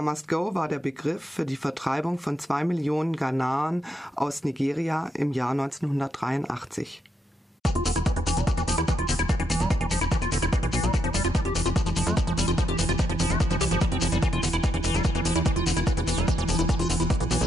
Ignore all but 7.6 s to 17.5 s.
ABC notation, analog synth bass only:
X:1
M:4/4
L:1/16
Q:1/4=146
K:Ephr
V:1 name="Analog synth bass" clef=bass
z E,,, E,,, E,,, z E,,, E,,, E,,, z E,,, E,,, E,, z E,,, E,,, E,,, | z E,,, E,,, E,,, z E,,, E,,, E,,, z E,,, E,,, E,,, z B,,, B,,, B,,, | z F,,, F,,, F,,, z F,,, F,,, F,,, z F,,, F,,, F,, z F,,, F,,, F,,, | z F,,, F,,, F,,, z F,,, F,,, F,,, z F,,, C,, G,,, z F,,, F,,, F,,, |
z E,,, E,,, E,,, z E,,, E,,, E,,, z E,,, E,,, E,, z E,,, E,,, E,,, | z E,,, E,,, E,,, z E,,, E,,, E,,, z E,,, E,,, E,,, z B,,, B,,, B,,, |]